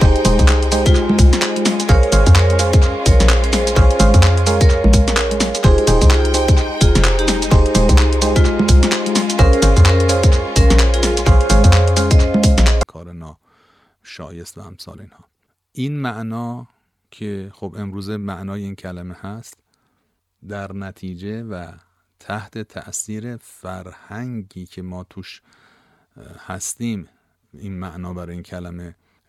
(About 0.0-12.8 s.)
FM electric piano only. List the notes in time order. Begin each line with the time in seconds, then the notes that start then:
0.01 D#4 G4 G#4 C5
0.25 D#4 G4 G#4 C5
0.39 D#4 G4 G#4 C5
0.72 D#4 G4 G#4 C5
1.89 G#4 C5 C#5 F5
2.12 G#4 C5 C#5 F5
2.27 G#4 C5 C#5 F5
2.59 G#4 C5 C#5 F5
3.76 G#4 C5 C#5 F5
4.00 G#4 C5 C#5 F5
4.14 G#4 C5 C#5 F5
4.47 G#4 A#4 C#5 F5
5.64 D#4 G4 G#4 C5
5.87 D#4 G4 G#4 C5
6.02 D#4 G4 G#4 C5
6.34 D#4 G4 G#4 C5
7.51 D#4 G4 G#4 C5
7.75 D#4 G4 G#4 C5
7.89 D#4 G4 G#4 C5
8.22 D#4 G4 G#4 C5
9.39 G#4 C5 C#5 F5
9.62 G#4 C5 C#5 F5
9.77 G#4 C5 C#5 F5
10.09 G#4 C5 C#5 F5
11.26 G#4 C5 C#5 F5
11.50 G#4 C5 C#5 F5
11.64 G#4 C5 C#5 F5
11.97 C#4 G#4 C5 F5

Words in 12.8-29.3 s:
کار ناشایست و امثال اینها. این معنا که خب امروزه معنای این کلمه هست در نتیجه و تحت تأثیر فرهنگی که ما توش هستیم این معنا برای این کلمه